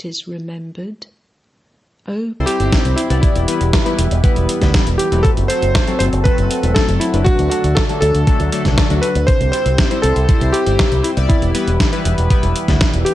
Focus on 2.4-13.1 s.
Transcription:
Already playing: G3 C4 E4 G4 C5
2.46 G4, closed hi-hat
2.60 G1 G3 C4 E4 C5, closed hi-hat
2.73 kick, snare, closed hi-hat
2.85 C2, closed hi-hat
2.96 E4, closed hi-hat
3.10 C2 G3 B3 E4 D5, closed hi-hat
3.21 E3 E4 B4, kick, closed hi-hat
3.36 E1, closed hi-hat
3.48 G3 B3 E4 B4, closed hi-hat
3.61 E1, closed hi-hat
3.73 kick, snare, closed hi-hat
3.86 G3 B3 E4 B4, closed hi-hat
3.99 E1, closed hi-hat
4.11 E1, closed hi-hat
4.24 G3 B3 E4 B4, kick, closed hi-hat
4.36 E1, closed hi-hat
4.49 closed hi-hat
4.61 D2 G3 B3 E4 B4, kick, snare, closed hi-hat
4.74 kick, snare, closed hi-hat
4.87 E1, closed hi-hat
4.98 G4, closed hi-hat
5.12 E1 F#3 A3 C4 B4, closed hi-hat
5.23 F#3 C4 F#4 A4, kick, closed hi-hat
5.37 F#1, closed hi-hat
5.48 F#3 A3 C4 A4 C5, closed hi-hat
5.62 F#1, closed hi-hat
5.75 kick, snare, closed hi-hat
5.88 F#3 A3 C4 A4, closed hi-hat
5.99 F#1 C5, closed hi-hat
6.13 F#1, closed hi-hat
6.24 F#3 A3 C4 A4 B4, kick, closed hi-hat
6.38 F#1, closed hi-hat
6.51 closed hi-hat
6.63 E1 F#3 A3 C4 A4, closed hi-hat
6.74 A4, kick, snare, closed hi-hat
6.88 F#1, closed hi-hat
7.00 E4, closed hi-hat
7.14 F#1 F#3 A3 D4 B4, closed hi-hat
7.24 D3 D4 F#4 A4, kick, closed hi-hat
7.39 D2, closed hi-hat
7.50 F#3 A3 D4 F#4 A4, closed hi-hat
7.64 D2, closed hi-hat
7.75 A4, kick, snare, closed hi-hat
7.89 F#3 A3 D4 A4, closed hi-hat
8.01 D2 A4, closed hi-hat
8.15 D2, closed hi-hat
8.27 F#3 A3 D4 A4, kick, closed hi-hat
8.40 D2, closed hi-hat
8.52 F#3 A3 D4 A4, closed hi-hat
8.65 C2, kick, snare, closed hi-hat
8.78 kick, snare, closed hi-hat
8.90 D2 F#3 A3 D4 F#4, closed hi-hat
9.02 B4, closed hi-hat
9.15 D2, closed hi-hat
9.27 C4 E4 G4 C5, kick, closed hi-hat
9.40 C2, closed hi-hat
9.52 G3 C4 E4 C5, closed hi-hat
9.66 C2, closed hi-hat
9.78 kick, snare, closed hi-hat
9.91 G3 C4 E4 C5, closed hi-hat
10.02 C2 A4, closed hi-hat
10.16 C2, closed hi-hat
10.29 G3 C4 E4 C5, kick, closed hi-hat
10.41 C2, closed hi-hat
10.53 G4, closed hi-hat
10.66 G1 G3 C4 E4 C5, closed hi-hat
10.79 kick, snare, closed hi-hat
10.92 C2, closed hi-hat
11.03 E4, closed hi-hat
11.17 C2 G3 B3 E4 D5, closed hi-hat
11.29 E3 E4 B4, kick, closed hi-hat
11.42 E1, closed hi-hat
11.55 G3 B3 E4 B4, closed hi-hat
11.67 E1, closed hi-hat
11.80 kick, snare, closed hi-hat
11.92 G3 B3 E4 B4, closed hi-hat
12.05 E1, closed hi-hat
12.18 E1, closed hi-hat
12.30 G3 B3 E4 B4, kick, closed hi-hat
12.43 E1, closed hi-hat
12.56 closed hi-hat
12.68 D2 G3 B3 E4 B4, kick, snare, closed hi-hat
12.81 kick, snare, closed hi-hat
12.93 E1, closed hi-hat
13.05 G4, closed hi-hat

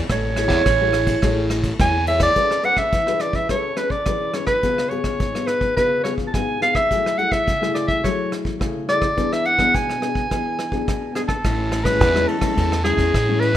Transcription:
0.10 A1 A3 C#5, kick, cross-stick, ride
0.36 E4 G#4 C#5, cross-stick, ride
0.48 E2, kick, ride
0.66 A1 E3, kick, cross-stick, ride
0.81 E4 G#4 C#5
0.93 cross-stick, ride
1.07 kick, ride
1.22 A1 A3 E4 G#4 C#5, kick, cross-stick, ride
1.50 cross-stick, ride
1.64 kick, ride
1.79 E2 E3 E4 G#4 C#5 G#5, kick, cross-stick, ride
2.07 E4 G#4 C#5 E5, ride
2.20 D5, kick, cross-stick, ride
2.35 A3 C#4 G#4 B4, kick, closed hi-hat
2.51 cross-stick
2.63 C#4 G#4 B4 F#5, closed hi-hat
2.77 E5, kick, cross-stick
2.92 E3, kick, closed hi-hat
3.07 C#4 G#4 B4, cross-stick
3.20 D5, cross-stick, closed hi-hat
3.33 E5, kick, closed hi-hat
3.49 A3 C#4 G#4 B4 C#5, kick, cross-stick, closed hi-hat
3.76 C#4 G#4 B4, cross-stick, closed hi-hat
3.90 D5, kick
4.06 E3 C#4 G#4 B4, kick, cross-stick, closed hi-hat
4.34 C#4 G#4 B4 C#5, cross-stick, closed hi-hat
4.46 B4, kick, cross-stick
4.63 C#3 B3 F4 G#4, kick, closed hi-hat
4.78 cross-stick
4.89 B3 F4 G#4 C#5, closed hi-hat
5.04 kick, cross-stick
5.20 G#2, kick, closed hi-hat
5.35 B3 F4 G#4, cross-stick, closed hi-hat
5.46 B4, cross-stick, closed hi-hat
5.61 kick
5.76 C#3 B3 F4 G#4 B4, kick, cross-stick, closed hi-hat
6.03 B3 F4 G#4 C#5, cross-stick, closed hi-hat
6.18 kick
6.27 A5
6.34 G#2 B3 F4 G#4 G#5, kick, cross-stick, closed hi-hat
6.61 B3 F4 G#4 F5, cross-stick, closed hi-hat
6.75 E5, kick, cross-stick
6.91 F#3 A3 E4 G#4, kick, closed hi-hat
7.06 cross-stick
7.17 A3 E4 G#4 F#5, closed hi-hat
7.32 E5, kick, cross-stick
7.46 C#3, kick, closed hi-hat
7.61 A3 E4 G#4, cross-stick
7.72 D5 E5, cross-stick, closed hi-hat
7.87 E5, kick, closed hi-hat
8.03 F#3 A3 E4 G#4 C#5, kick, cross-stick, closed hi-hat
8.32 cross-stick, closed hi-hat
8.45 kick
8.59 C#3 A3 E4 G#4, kick, cross-stick, closed hi-hat
8.88 A3 E4 G#4 D5, cross-stick, closed hi-hat
9.02 kick, cross-stick
9.17 E3 B3 D4 G#4, kick, closed hi-hat
9.33 E5, cross-stick
9.45 F#5, closed hi-hat
9.58 B3 D4 G#4, kick, cross-stick
9.74 B2 G#5, kick, closed hi-hat
9.90 cross-stick, closed hi-hat
10.01 B3 D4 G#4, cross-stick, closed hi-hat
10.15 kick
10.30 E3 B3 D4 G#4, kick, cross-stick, closed hi-hat
10.59 cross-stick, closed hi-hat
10.72 B3 D4 G#4, kick
10.87 B2, kick, cross-stick, closed hi-hat
11.15 B3 D4 G#4, cross-stick, closed hi-hat
11.27 A4, kick, cross-stick
11.43 A1 A2 C#4 E4, kick, cross-stick, ride
11.72 cross-stick, ride
11.84 G#3 C#4 E4 B4, kick, cross-stick, ride
12.00 E2 E3, kick, ride
12.15 G#3 C#4 E4, cross-stick
12.28 A4, ride
12.41 G#3 C#4 E4, kick, cross-stick, ride
12.56 E2 A2 G#3 C#4 E4, kick, ride
12.72 cross-stick
12.83 G#3 C#4 E4 G#4, cross-stick, ride
12.97 E2, kick, ride
13.13 A2 E3, kick, cross-stick, ride
13.28 G#3 C#4 E4
13.40 B4, ride
13.54 G3

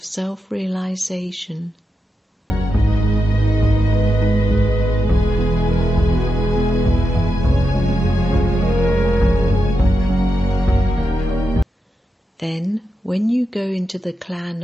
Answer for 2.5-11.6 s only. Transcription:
Already playing: F#1 F#2 A#2 C#3 F#3 C#4 A#4 B4 C#5 F#5 A#5
2.74 G#1 G#2 D#3 G#3 B3 D#4 G#4 B4 D#5, taiko
3.04 G#3 D#4
3.33 G#2 D#4
3.62 G#2 G#3, taiko
3.92 G#3 D#4 B4
4.21 G#3 D#4
4.51 G#2 G#3, taiko
4.80 G#3 D#4
5.09 E1 E2 E3 G#4 E5 G#5, taiko
5.38 E3 B3
5.68 E2 A#4
5.89 G#4
5.97 E2 E3, taiko
6.10 F#4
6.27 E3 B3 G#4
6.56 E3 B3
6.85 E2 E3 E4, taiko
7.15 E3 B3, taiko low-mid
7.44 F1 F2 C#3 F3 G#3 C#4 G#4 B4 C#5 F5, taiko
7.74 F3 G#3
8.04 F2 F4
8.33 F2 C#3, taiko
8.62 F3 G#3 A#4
8.92 F3 G#3
9.21 F2 C#3 C#5, taiko
9.50 F3 G#3 G#4, taiko low-mid
9.79 F#1 F#2 F#3 A#3 C#4 A#4 F#5, taiko
10.09 F#3 C#4
10.39 F#2
10.68 F#2 F#3, taiko
10.96 D#1 D#2 D#3 G3 A#3 D#4 D#5 G5
11.27 D#3 A#3 C#5
11.56 D#2 D#3, taiko

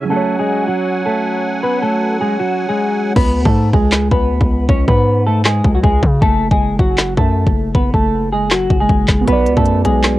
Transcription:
Already playing: C#3 C#4 E4 G#4 G#5
0.05 F#3 C#4
0.10 F#3 A3 F#4 A4 F#5
0.17 C#5
0.39 G#3 G#4
0.68 F#3 F#4
1.06 A3 A4
1.63 B3 B4
1.82 A3 A4
2.21 G#3 G#4
2.40 F#3 F#4
2.69 G#3 G#4
3.16 C#2 B3 B4, kick, crash
3.35 D2
3.45 G#2 A3 A4, kick
3.73 C#2 G#3 G#4, kick
3.92 snare, clap
4.12 C#2 B3 B4, kick
4.31 D2
4.41 C#2, kick
4.69 C#2 C#4 C#5, kick
4.88 G#2 B3 B4, kick
5.27 A3 A4
5.45 G#3 G#4, snare, clap
5.64 C#2, kick
5.75 F#3 F#4
5.83 C#2 G#3 G#4, kick
6.03 C#3, kick
6.22 F#1 A3 A4, kick
6.51 F#1 G#3 G#4, kick
6.79 F#1 F#3 F#4, kick
6.98 snare, clap
7.17 F#2 A3 A4, kick
7.47 F#1, kick
7.75 F#1 B3 B4, kick
7.94 F#1 A3 A4, kick
8.32 G#3 G#4
8.50 F#3 F#4, snare, clap
8.70 F#1, kick
8.80 G#3 G#4
8.89 F#1, kick
9.08 F#1, kick, snare, clap
9.21 B3 F#4
9.28 B1 B3 B4, kick, closed hi-hat
9.33 D5
9.46 C#2, closed hi-hat
9.57 F#2 A3 A4, kick
9.66 closed hi-hat
9.85 B1 G#3 G#4, kick, closed hi-hat
10.03 snare, clap, closed hi-hat

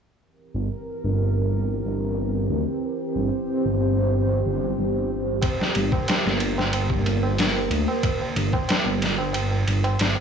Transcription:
0.20 E3 C4 G4 A#4
0.54 G1
1.04 G1
1.85 G1
2.50 D2
2.82 C5
3.16 G1
3.65 G1
4.46 G1
4.78 G1
5.42 D3 A#3 A#4, kick, ride, tabla na
5.60 snare, tabla na
5.75 G1, ride
5.92 kick, tabla na
6.08 snare, ride, tabla na
6.26 G1, snare, tabla na
6.40 ride
6.58 snare, tabla na
6.73 ride, tabla na
6.90 kick, tabla na
7.06 G1, ride
7.23 tabla na
7.38 snare, open hi-hat, tabla na
7.56 tabla na
7.70 D2, ride
7.88 tabla na
8.03 kick, ride, tabla na
8.22 tabla na
8.36 G1, ride
8.53 kick, tabla na
8.69 snare, ride, tabla na
8.86 G1, tabla na
9.02 snare, ride
9.18 tabla na
9.33 ride, tabla na
9.51 tabla na
9.67 G1, ride
9.84 ride, tabla na
9.99 G1, snare, ride, tabla na
10.15 tabla na

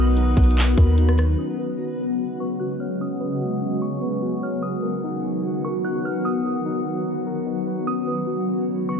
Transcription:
Already playing: B1 D#3 F#3 B3 D#4 F#4 A#4 B4 A#5 D#6
0.17 D#4, closed hi-hat
0.37 B1 B3, kick, closed hi-hat
0.44 closed hi-hat
0.51 closed hi-hat
0.57 clap, closed hi-hat
0.78 D#2 A#4, kick, closed hi-hat
0.98 D#4, closed hi-hat
1.09 cross-stick
1.18 B4, cross-stick, closed hi-hat
1.38 C#3 F#3 G#3 B3 C#4 F#4 D#6
1.59 B4
1.78 F#4
2.00 C#4
2.40 B4 C#6
2.60 F#4 F#6
2.80 C#5 F6
3.01 C#4 D#6
3.20 B4
3.41 F#4
3.61 C#4
3.82 C#6
4.01 B4
4.22 F#4
4.42 C#5 F6
4.63 D#3 B3 D#6
4.83 A#4
5.04 D#4
5.24 B3
5.65 A#4 C#6
5.84 D#4 F#6
6.04 B4 F6
6.25 B3 D#6
6.45 A#4
6.66 D#4
6.86 B3
7.27 A#4
7.46 D#4
7.67 B4
7.87 C#3 G#3 B3 C#4 F#4 C#5 B5 D#6
8.07 B4
8.27 F#4
8.48 C#4
8.89 B4 C#6

